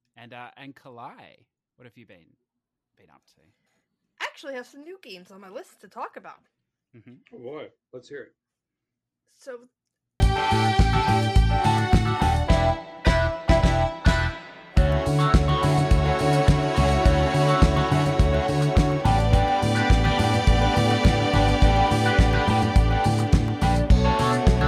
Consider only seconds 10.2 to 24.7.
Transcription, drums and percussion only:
10.22 kick, closed hi-hat, muted conga
10.37 muted conga
10.51 open hi-hat
10.65 closed hi-hat
10.79 kick, snare, closed hi-hat
10.93 muted conga, high conga
11.08 open hi-hat, low conga
11.22 closed hi-hat
11.36 kick, closed hi-hat, muted conga
11.64 open hi-hat, high conga
11.78 closed hi-hat
11.93 kick, snare, closed hi-hat, high conga
12.07 muted conga
12.22 open hi-hat, high conga, low conga
12.36 closed hi-hat
12.50 kick, snare, crash
13.07 kick, snare
13.49 kick, snare
13.64 kick, snare
14.06 kick, snare, crash
14.77 kick, closed hi-hat, muted conga
14.92 muted conga
15.06 open hi-hat, high conga
15.20 closed hi-hat
15.34 kick, snare, closed hi-hat
15.49 muted conga, high conga
15.63 open hi-hat, low conga
15.77 closed hi-hat, low conga
15.91 kick, closed hi-hat, muted conga
16.06 muted conga
16.19 open hi-hat, high conga
16.33 closed hi-hat
16.48 kick, snare, closed hi-hat, muted conga, high conga
16.63 muted conga
16.76 open hi-hat, high conga, low conga
16.92 closed hi-hat
17.06 kick, closed hi-hat, muted conga
17.34 open hi-hat, high conga
17.49 closed hi-hat
17.62 kick, snare, closed hi-hat, muted conga
17.77 muted conga, high conga
17.92 open hi-hat, low conga
18.06 closed hi-hat, low conga
18.19 kick, closed hi-hat, muted conga
18.34 muted conga
18.48 open hi-hat, high conga
18.62 closed hi-hat
18.77 kick, snare, closed hi-hat, high conga
18.92 muted conga
19.05 open hi-hat, high conga, low conga
19.20 closed hi-hat
19.33 kick, closed hi-hat
19.48 muted conga
19.62 open hi-hat, high conga
19.76 closed hi-hat
19.90 kick, snare, closed hi-hat, muted conga
20.05 muted conga, high conga
20.19 open hi-hat, low conga
20.33 closed hi-hat, low conga
20.47 kick, closed hi-hat
20.62 muted conga
20.76 open hi-hat, high conga
20.90 closed hi-hat
21.05 kick, snare, closed hi-hat, muted conga, high conga
21.33 open hi-hat, high conga, low conga
21.48 closed hi-hat
21.61 kick, closed hi-hat, muted conga
21.76 muted conga
21.91 open hi-hat, high conga
22.05 closed hi-hat
22.19 kick, snare, closed hi-hat
22.33 high conga
22.48 open hi-hat, low conga
22.62 closed hi-hat, low conga
22.76 kick, closed hi-hat, muted conga
22.91 muted conga
23.04 open hi-hat, high conga
23.18 closed hi-hat
23.33 kick, snare, closed hi-hat, high conga
23.48 muted conga
23.61 open hi-hat, high conga, low conga
23.76 closed hi-hat
23.90 kick, crash, muted conga
24.19 open hi-hat, high conga
24.33 closed hi-hat
24.47 kick, snare, closed hi-hat, muted conga
24.61 muted conga, high conga

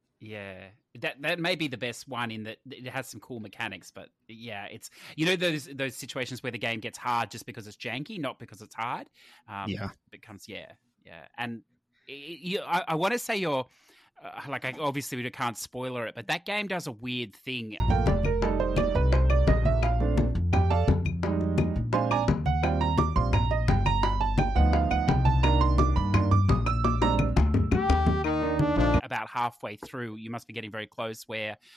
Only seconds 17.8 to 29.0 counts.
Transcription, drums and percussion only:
17.88 high bongo, high conga, low conga
18.06 high bongo, low bongo, high conga
18.23 high bongo, high conga, claves
18.41 high bongo, high conga
18.59 high bongo, high conga
18.76 high bongo, high conga, claves
18.94 high conga
19.12 high bongo, high conga
19.30 high bongo, high conga, claves
19.47 high bongo, low bongo, high conga
19.65 high conga
19.83 high bongo, high conga, claves
20.00 high bongo, high conga
20.18 high bongo, high conga
20.35 high conga
20.53 high bongo, high conga, low conga, claves
20.70 high bongo, high conga
20.88 high bongo, low bongo, high conga
21.05 high bongo, high conga, claves
21.23 high bongo, high conga
21.40 high bongo, high conga
21.58 high bongo, high conga, claves
21.75 high conga
21.93 high bongo, high conga
22.11 high bongo, high conga, claves
22.28 high bongo, low bongo, high conga
22.46 high conga
22.63 high bongo, high conga, claves
22.80 high bongo, high conga
22.98 high bongo, high conga
23.15 high conga
23.33 high bongo, high conga, low conga, claves
23.50 high bongo, high conga
23.68 high bongo, low bongo, high conga
23.85 high bongo, high conga, claves
24.03 high bongo, high conga
24.20 high bongo, high conga
24.38 high bongo, high conga, claves
24.55 high conga
24.73 high bongo, high conga
24.90 high bongo, high conga, claves
25.08 high bongo, low bongo, high conga
25.26 high conga
25.43 high bongo, high conga, claves
25.61 high bongo, high conga
25.78 high bongo, high conga
25.96 high conga
26.14 high bongo, high conga, low conga, claves
26.31 high bongo, high conga, low conga
26.49 high bongo, low bongo, high conga
26.66 high bongo, claves
26.84 high bongo, high conga
27.02 high bongo, high conga
27.19 high conga, claves
27.37 high bongo, high conga
27.54 low bongo, low conga
27.71 low bongo, low conga, claves
27.90 low bongo
28.07 low bongo, low conga
28.24 high conga, claves
28.42 high conga
28.59 high conga
28.77 high conga
28.94 high conga, low conga, claves

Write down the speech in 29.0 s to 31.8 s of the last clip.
about halfway through. You must be getting very close. Where